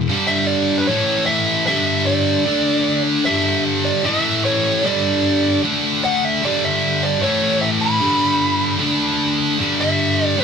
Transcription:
0.09 G2 D3 G3
0.27 E5
0.47 D5
0.78 B4
0.87 A2 E3 A3 C#5
1.26 E5
1.67 G2 D3 G3 E5
2.06 D5
2.45 D3 A3 D4
3.25 G2 D3 G3 E5
3.85 D5
4.04 A2 E3 A3 E5
4.45 C#5
4.83 G2 D3 G3 D5
5.63 D3 A3 D4
6.05 F#5
6.25 E5
6.42 G2 D3 G3 D5
6.65 E5
7.03 D5
7.20 A2 E3 A3 C#5
7.61 E5
7.81 B5
7.99 G2 D3 G3
8.79 D3 A3 D4
9.58 G2 D3 G3
9.81 E5
10.27 D5
10.37 A2 E3 A3 C#5

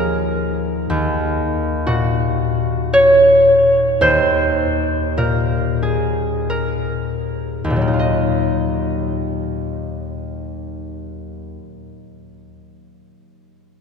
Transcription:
Already playing: D#2 F3 G#4 A#4 C#5 D#5
0.90 D#2
1.87 A#2 F#4
2.93 C#5
4.01 D#2 C5
5.17 A#2 A#4
5.82 G#4
6.50 A#4
7.64 D#2
7.70 A#2
7.76 F#3
7.81 A#3
7.87 D#4
7.93 F4
7.99 D#5

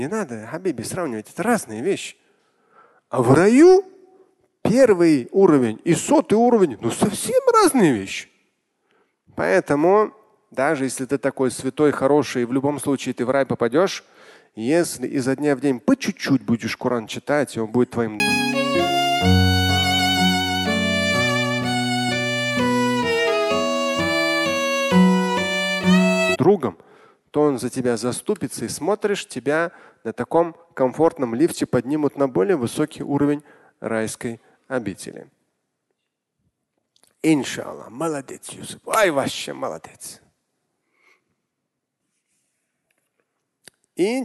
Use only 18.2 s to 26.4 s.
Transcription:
Already playing: C#3 G#5
18.28 B3
18.55 C#5
18.75 F4 F5
19.21 F#2
19.25 F#5
19.69 C#3
20.17 F#3
20.66 A3 D5
21.14 B2
21.61 B3 F#5
22.08 F#4 D5
22.57 B3 B4
23.02 E3 A#4
23.27 G#4
23.50 B3 C#5
23.98 E3 D5
24.45 B3 C#5
24.91 F#3 B4
25.37 F#4 D5
25.83 F#3 E5
26.29 F#4

